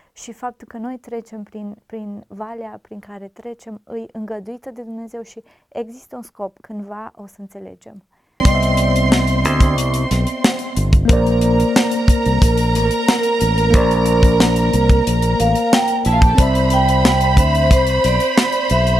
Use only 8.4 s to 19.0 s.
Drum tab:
HH |xxxx-xxxxxxx-xxx|xxxx-xxxxxxx-xxx|xxxx-xxxxxxx-xxx|xxxx-xxxxxxx-xxx|
SD |----o-----o-o---|----o-------o---|----o-------o---|----o-------o---|
BD |o------o-------o|o-----o-o-------|o--o---o-------o|o-----o-o-------|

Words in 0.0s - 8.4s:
și faptul că noi trecem prin, prin valea prin care trecem îi îngăduită de Dumnezeu și există un scop, cândva o să înțelegem.